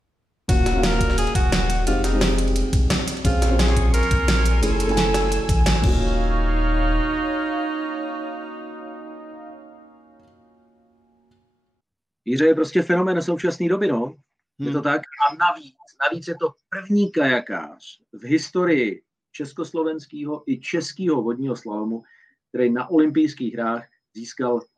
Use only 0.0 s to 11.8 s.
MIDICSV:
0, 0, Header, 1, 6, 480
1, 0, Start_track
1, 0, Tempo, 344828
1, 682, Time_signature, 4, 2, 24, 8
1, 16441, End_track
2, 0, Start_track
2, 0, Title_t, "Analog synth pad"
2, 0, Program_c, 0, 89
2, 4517, Note_on_c, 0, 85, 92
2, 4519, Note_on_c, 0, 80, 81
2, 4519, Note_on_c, 0, 84, 75
2, 6420, Note_off_c, 0, 85, 0
2, 6421, Note_off_c, 0, 84, 0
2, 6443, Note_on_c, 0, 88, 87
2, 8084, Note_off_c, 0, 80, 0
2, 8105, Note_off_c, 0, 88, 0
2, 8119, Note_on_c, 0, 73, 80
2, 8119, Note_on_c, 0, 77, 76
2, 13258, Note_off_c, 0, 73, 0
2, 13258, Note_off_c, 0, 77, 0
2, 16441, End_track
3, 0, Start_track
3, 0, Title_t, "Alto saxophone"
3, 0, Program_c, 1, 65
3, 683, Note_on_c, 1, 66, 104
3, 1165, Note_on_c, 1, 70, 111
3, 1186, Note_off_c, 1, 66, 0
3, 1636, Note_off_c, 1, 70, 0
3, 1645, Note_on_c, 1, 68, 108
3, 1866, Note_off_c, 1, 68, 0
3, 1883, Note_on_c, 1, 66, 102
3, 2552, Note_off_c, 1, 66, 0
3, 2605, Note_on_c, 1, 65, 94
3, 2826, Note_off_c, 1, 65, 0
3, 2843, Note_on_c, 1, 63, 85
3, 3289, Note_off_c, 1, 63, 0
3, 4526, Note_on_c, 1, 65, 98
3, 5003, Note_on_c, 1, 68, 103
3, 5024, Note_off_c, 1, 65, 0
3, 5475, Note_off_c, 1, 68, 0
3, 5483, Note_on_c, 1, 70, 121
3, 6387, Note_off_c, 1, 70, 0
3, 6443, Note_on_c, 1, 69, 106
3, 7827, Note_off_c, 1, 69, 0
3, 8122, Note_on_c, 1, 63, 98
3, 13260, Note_off_c, 1, 63, 0
3, 16441, End_track
4, 0, Start_track
4, 0, Title_t, "Felt piano"
4, 0, Program_c, 2, 0
4, 670, Note_on_c, 2, 58, 89
4, 680, Note_on_c, 2, 61, 74
4, 687, Note_on_c, 2, 65, 77
4, 696, Note_on_c, 2, 66, 94
4, 947, Control_c, 2, 64, 127
4, 1004, Note_off_c, 2, 58, 0
4, 1018, Note_off_c, 2, 61, 0
4, 1021, Note_off_c, 2, 65, 0
4, 1025, Note_on_c, 2, 58, 94
4, 1026, Note_off_c, 2, 66, 0
4, 1042, Note_on_c, 2, 61, 85
4, 1059, Note_on_c, 2, 77, 84
4, 1076, Note_on_c, 2, 66, 98
4, 2563, Note_off_c, 2, 58, 0
4, 2571, Note_off_c, 2, 61, 0
4, 2579, Note_off_c, 2, 77, 0
4, 2588, Note_off_c, 2, 66, 0
4, 2591, Note_on_c, 2, 56, 86
4, 2599, Note_on_c, 2, 60, 81
4, 2607, Note_on_c, 2, 63, 79
4, 2616, Note_on_c, 2, 67, 95
4, 2623, Control_c, 2, 64, 0
4, 2842, Control_c, 2, 64, 127
4, 2922, Note_off_c, 2, 56, 0
4, 2937, Note_off_c, 2, 60, 0
4, 2941, Note_off_c, 2, 63, 0
4, 2943, Note_on_c, 2, 56, 94
4, 2946, Note_off_c, 2, 67, 0
4, 2960, Note_on_c, 2, 60, 87
4, 2976, Note_on_c, 2, 63, 86
4, 2994, Note_on_c, 2, 67, 99
4, 4255, Note_off_c, 2, 56, 0
4, 4264, Note_off_c, 2, 60, 0
4, 4272, Note_off_c, 2, 63, 0
4, 4281, Note_off_c, 2, 67, 0
4, 4301, Control_c, 2, 64, 0
4, 4509, Note_on_c, 2, 60, 87
4, 4516, Control_c, 2, 64, 127
4, 4519, Note_on_c, 2, 61, 79
4, 4528, Note_on_c, 2, 65, 77
4, 4535, Note_on_c, 2, 68, 96
4, 4840, Note_off_c, 2, 60, 0
4, 4857, Note_off_c, 2, 61, 0
4, 4861, Note_on_c, 2, 60, 96
4, 4862, Note_off_c, 2, 65, 0
4, 4865, Note_off_c, 2, 68, 0
4, 4878, Note_on_c, 2, 61, 85
4, 4895, Note_on_c, 2, 65, 85
4, 4912, Note_on_c, 2, 68, 101
4, 6401, Note_off_c, 2, 60, 0
4, 6409, Note_off_c, 2, 61, 0
4, 6418, Note_off_c, 2, 65, 0
4, 6426, Note_off_c, 2, 68, 0
4, 6428, Note_on_c, 2, 57, 85
4, 6437, Note_on_c, 2, 61, 78
4, 6446, Note_on_c, 2, 64, 78
4, 6454, Note_on_c, 2, 68, 92
4, 6459, Control_c, 2, 64, 0
4, 6667, Control_c, 2, 64, 127
4, 6764, Note_off_c, 2, 57, 0
4, 6776, Note_off_c, 2, 61, 0
4, 6781, Note_off_c, 2, 64, 0
4, 6785, Note_off_c, 2, 68, 0
4, 6785, Note_on_c, 2, 57, 92
4, 6801, Note_on_c, 2, 61, 85
4, 6819, Note_on_c, 2, 64, 88
4, 6837, Note_on_c, 2, 80, 105
4, 8087, Note_on_c, 2, 58, 86
4, 8092, Note_off_c, 2, 61, 0
4, 8109, Note_off_c, 2, 57, 0
4, 8112, Note_on_c, 2, 61, 78
4, 8126, Note_off_c, 2, 64, 0
4, 8135, Note_off_c, 2, 80, 0
4, 8137, Note_on_c, 2, 65, 75
4, 8138, Control_c, 2, 64, 0
4, 8163, Note_on_c, 2, 66, 96
4, 8251, Control_c, 2, 64, 127
4, 8376, Control_c, 2, 64, 0
4, 8597, Control_c, 2, 64, 127
4, 14145, Note_off_c, 2, 58, 0
4, 14171, Note_off_c, 2, 61, 0
4, 14196, Note_off_c, 2, 65, 0
4, 14222, Note_off_c, 2, 66, 0
4, 15700, Control_c, 2, 64, 0
4, 16441, End_track
5, 0, Start_track
5, 0, Title_t, "Sub bass"
5, 0, Program_c, 3, 38
5, 684, Note_on_c, 3, 27, 95
5, 1750, Note_off_c, 3, 27, 0
5, 1882, Note_on_c, 3, 27, 93
5, 2584, Note_off_c, 3, 27, 0
5, 2602, Note_on_c, 3, 29, 97
5, 3669, Note_off_c, 3, 29, 0
5, 4521, Note_on_c, 3, 34, 98
5, 5588, Note_off_c, 3, 34, 0
5, 5722, Note_on_c, 3, 34, 95
5, 6424, Note_off_c, 3, 34, 0
5, 6443, Note_on_c, 3, 30, 97
5, 7509, Note_off_c, 3, 30, 0
5, 7642, Note_on_c, 3, 33, 82
5, 8104, Note_off_c, 3, 33, 0
5, 8122, Note_on_c, 3, 27, 101
5, 9746, Note_off_c, 3, 27, 0
5, 16441, End_track
6, 0, Start_track
6, 0, Title_t, "Drums"
6, 681, Note_on_c, 9, 51, 91
6, 683, Note_on_c, 9, 36, 120
6, 683, Note_on_c, 9, 42, 81
6, 820, Note_off_c, 9, 51, 0
6, 822, Note_off_c, 9, 36, 0
6, 822, Note_off_c, 9, 42, 0
6, 921, Note_on_c, 9, 38, 55
6, 921, Note_on_c, 9, 51, 70
6, 922, Note_on_c, 9, 42, 91
6, 1060, Note_off_c, 9, 38, 0
6, 1060, Note_off_c, 9, 51, 0
6, 1061, Note_off_c, 9, 42, 0
6, 1161, Note_on_c, 9, 38, 121
6, 1161, Note_on_c, 9, 51, 88
6, 1162, Note_off_c, 9, 38, 0
6, 1162, Note_on_c, 9, 38, 123
6, 1162, Note_on_c, 9, 42, 85
6, 1289, Note_off_c, 9, 38, 0
6, 1289, Note_on_c, 9, 38, 52
6, 1300, Note_off_c, 9, 51, 0
6, 1302, Note_off_c, 9, 42, 0
6, 1401, Note_on_c, 9, 42, 93
6, 1402, Note_on_c, 9, 36, 62
6, 1402, Note_on_c, 9, 51, 72
6, 1429, Note_off_c, 9, 38, 0
6, 1529, Note_on_c, 9, 38, 38
6, 1541, Note_off_c, 9, 36, 0
6, 1541, Note_off_c, 9, 42, 0
6, 1541, Note_off_c, 9, 51, 0
6, 1641, Note_on_c, 9, 51, 88
6, 1642, Note_on_c, 9, 42, 84
6, 1668, Note_off_c, 9, 38, 0
6, 1768, Note_off_c, 9, 51, 0
6, 1768, Note_on_c, 9, 51, 44
6, 1781, Note_off_c, 9, 42, 0
6, 1881, Note_on_c, 9, 36, 103
6, 1882, Note_off_c, 9, 51, 0
6, 1882, Note_on_c, 9, 51, 67
6, 1883, Note_on_c, 9, 42, 98
6, 2020, Note_off_c, 9, 36, 0
6, 2021, Note_off_c, 9, 51, 0
6, 2022, Note_off_c, 9, 42, 0
6, 2121, Note_on_c, 9, 38, 122
6, 2121, Note_on_c, 9, 51, 93
6, 2123, Note_off_c, 9, 38, 0
6, 2123, Note_on_c, 9, 38, 123
6, 2123, Note_on_c, 9, 42, 85
6, 2260, Note_off_c, 9, 51, 0
6, 2262, Note_off_c, 9, 38, 0
6, 2262, Note_off_c, 9, 42, 0
6, 2361, Note_on_c, 9, 51, 67
6, 2363, Note_on_c, 9, 42, 99
6, 2500, Note_off_c, 9, 51, 0
6, 2502, Note_off_c, 9, 42, 0
6, 2600, Note_on_c, 9, 51, 89
6, 2603, Note_on_c, 9, 42, 81
6, 2739, Note_off_c, 9, 51, 0
6, 2742, Note_off_c, 9, 42, 0
6, 2842, Note_on_c, 9, 38, 54
6, 2842, Note_on_c, 9, 42, 99
6, 2842, Note_on_c, 9, 51, 71
6, 2981, Note_off_c, 9, 38, 0
6, 2981, Note_off_c, 9, 42, 0
6, 2981, Note_off_c, 9, 51, 0
6, 3079, Note_on_c, 9, 38, 124
6, 3079, Note_on_c, 9, 46, 84
6, 3081, Note_off_c, 9, 38, 0
6, 3081, Note_on_c, 9, 38, 125
6, 3081, Note_on_c, 9, 42, 89
6, 3218, Note_off_c, 9, 46, 0
6, 3220, Note_off_c, 9, 38, 0
6, 3220, Note_off_c, 9, 42, 0
6, 3319, Note_on_c, 9, 51, 73
6, 3320, Note_on_c, 9, 42, 95
6, 3447, Note_off_c, 9, 51, 0
6, 3447, Note_on_c, 9, 51, 42
6, 3459, Note_off_c, 9, 42, 0
6, 3559, Note_off_c, 9, 51, 0
6, 3559, Note_on_c, 9, 51, 87
6, 3560, Note_on_c, 9, 42, 84
6, 3699, Note_off_c, 9, 51, 0
6, 3700, Note_off_c, 9, 42, 0
6, 3799, Note_on_c, 9, 42, 100
6, 3800, Note_on_c, 9, 36, 110
6, 3801, Note_on_c, 9, 51, 69
6, 3939, Note_off_c, 9, 36, 0
6, 3939, Note_off_c, 9, 42, 0
6, 3940, Note_off_c, 9, 51, 0
6, 4040, Note_on_c, 9, 38, 120
6, 4040, Note_on_c, 9, 42, 85
6, 4040, Note_on_c, 9, 51, 92
6, 4168, Note_off_c, 9, 38, 0
6, 4168, Note_on_c, 9, 38, 51
6, 4179, Note_off_c, 9, 42, 0
6, 4179, Note_off_c, 9, 51, 0
6, 4281, Note_on_c, 9, 42, 99
6, 4281, Note_on_c, 9, 51, 80
6, 4307, Note_off_c, 9, 38, 0
6, 4410, Note_off_c, 9, 51, 0
6, 4410, Note_on_c, 9, 51, 41
6, 4420, Note_off_c, 9, 42, 0
6, 4520, Note_on_c, 9, 36, 127
6, 4521, Note_off_c, 9, 51, 0
6, 4521, Note_on_c, 9, 42, 76
6, 4521, Note_on_c, 9, 51, 92
6, 4659, Note_off_c, 9, 36, 0
6, 4660, Note_off_c, 9, 42, 0
6, 4661, Note_off_c, 9, 51, 0
6, 4761, Note_on_c, 9, 42, 93
6, 4762, Note_on_c, 9, 38, 57
6, 4762, Note_on_c, 9, 51, 71
6, 4901, Note_off_c, 9, 42, 0
6, 4902, Note_off_c, 9, 38, 0
6, 4902, Note_off_c, 9, 51, 0
6, 5000, Note_on_c, 9, 38, 120
6, 5000, Note_on_c, 9, 51, 89
6, 5003, Note_off_c, 9, 38, 0
6, 5003, Note_on_c, 9, 38, 127
6, 5003, Note_on_c, 9, 42, 85
6, 5128, Note_off_c, 9, 38, 0
6, 5128, Note_on_c, 9, 38, 53
6, 5139, Note_off_c, 9, 51, 0
6, 5142, Note_off_c, 9, 42, 0
6, 5241, Note_on_c, 9, 36, 63
6, 5242, Note_on_c, 9, 42, 93
6, 5267, Note_off_c, 9, 38, 0
6, 5380, Note_off_c, 9, 36, 0
6, 5381, Note_off_c, 9, 42, 0
6, 5481, Note_on_c, 9, 51, 92
6, 5483, Note_on_c, 9, 42, 85
6, 5609, Note_off_c, 9, 51, 0
6, 5609, Note_on_c, 9, 51, 45
6, 5622, Note_off_c, 9, 42, 0
6, 5720, Note_off_c, 9, 51, 0
6, 5720, Note_on_c, 9, 51, 70
6, 5721, Note_on_c, 9, 36, 108
6, 5722, Note_on_c, 9, 42, 97
6, 5860, Note_off_c, 9, 36, 0
6, 5860, Note_off_c, 9, 51, 0
6, 5861, Note_off_c, 9, 42, 0
6, 5961, Note_on_c, 9, 38, 127
6, 5961, Note_on_c, 9, 42, 82
6, 5961, Note_on_c, 9, 51, 93
6, 6100, Note_off_c, 9, 38, 0
6, 6100, Note_off_c, 9, 42, 0
6, 6100, Note_off_c, 9, 51, 0
6, 6200, Note_on_c, 9, 51, 67
6, 6202, Note_on_c, 9, 42, 99
6, 6340, Note_off_c, 9, 51, 0
6, 6341, Note_off_c, 9, 42, 0
6, 6440, Note_on_c, 9, 51, 91
6, 6442, Note_on_c, 9, 42, 77
6, 6579, Note_off_c, 9, 51, 0
6, 6582, Note_off_c, 9, 42, 0
6, 6681, Note_on_c, 9, 51, 81
6, 6682, Note_on_c, 9, 42, 90
6, 6808, Note_off_c, 9, 51, 0
6, 6808, Note_on_c, 9, 51, 39
6, 6821, Note_off_c, 9, 42, 0
6, 6918, Note_off_c, 9, 51, 0
6, 6918, Note_on_c, 9, 51, 64
6, 6922, Note_on_c, 9, 38, 127
6, 6922, Note_on_c, 9, 42, 82
6, 7058, Note_off_c, 9, 51, 0
6, 7061, Note_off_c, 9, 38, 0
6, 7061, Note_off_c, 9, 42, 0
6, 7160, Note_on_c, 9, 38, 109
6, 7160, Note_on_c, 9, 51, 83
6, 7163, Note_on_c, 9, 42, 93
6, 7299, Note_off_c, 9, 38, 0
6, 7299, Note_off_c, 9, 51, 0
6, 7302, Note_off_c, 9, 42, 0
6, 7402, Note_on_c, 9, 51, 87
6, 7404, Note_on_c, 9, 42, 81
6, 7541, Note_off_c, 9, 51, 0
6, 7543, Note_off_c, 9, 42, 0
6, 7642, Note_on_c, 9, 36, 108
6, 7642, Note_on_c, 9, 51, 68
6, 7644, Note_on_c, 9, 42, 91
6, 7781, Note_off_c, 9, 36, 0
6, 7781, Note_off_c, 9, 51, 0
6, 7783, Note_off_c, 9, 42, 0
6, 7880, Note_on_c, 9, 38, 117
6, 7880, Note_on_c, 9, 51, 92
6, 7884, Note_off_c, 9, 38, 0
6, 7884, Note_on_c, 9, 38, 127
6, 7884, Note_on_c, 9, 42, 82
6, 8009, Note_off_c, 9, 38, 0
6, 8009, Note_on_c, 9, 38, 50
6, 8019, Note_off_c, 9, 51, 0
6, 8023, Note_off_c, 9, 42, 0
6, 8122, Note_on_c, 9, 36, 118
6, 8123, Note_on_c, 9, 49, 87
6, 8148, Note_off_c, 9, 38, 0
6, 8261, Note_off_c, 9, 36, 0
6, 8262, Note_off_c, 9, 49, 0
6, 16441, End_track
0, 0, End_of_file